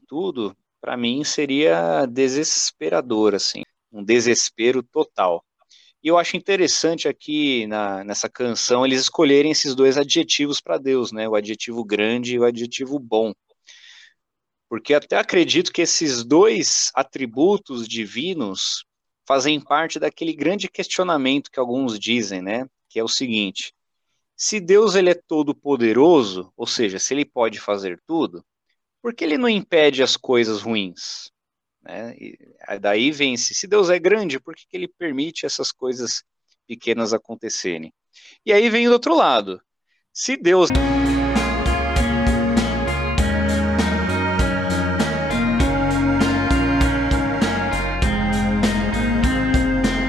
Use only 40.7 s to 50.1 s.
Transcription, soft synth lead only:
40.76 C#4
42.00 A#3
43.19 G#3
43.79 F#3
45.32 A#3
45.60 C#4
46.50 C#4
48.05 G#3
48.96 A#3
49.26 C4

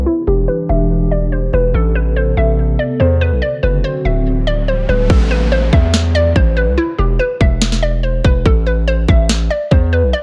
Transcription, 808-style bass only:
0.27 E1
0.69 E1
1.53 E1
1.74 A1
2.37 A1
3.00 E2
3.32 B1
3.63 F#1
4.05 D1
4.89 D1
5.10 A1
5.73 E2
6.36 A1
6.67 C2
6.99 E1
7.41 E1
8.24 E1
8.46 A1
9.08 A1
9.71 E2
10.03 B1

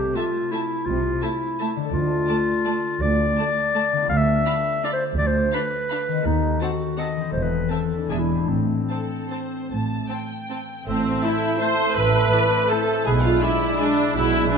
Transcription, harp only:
Already playing: C3 A3 C4 E4 A4 E5
1.76 D3
1.80 A3
1.85 A4
1.89 D5
3.92 D3
3.97 B3
4.01 F4
4.06 B4
6.08 D#3
6.13 C4
6.17 F#4
6.22 A4
7.16 E3
7.21 C4
7.25 E4
7.30 A4
7.92 E3
7.97 D4
8.01 E4
8.06 G#4
8.31 A2
8.35 C4
8.40 E4
8.45 A4
10.87 A2
11.05 C4
11.23 A4
11.42 C5
11.61 A4
11.98 A2
12.15 C4
12.33 A4
12.52 C5
12.89 E4
13.07 B2
13.24 D4
13.43 G#4
13.62 D5
13.81 G#4
13.99 E4
14.16 B2
14.34 D4
14.52 G#4

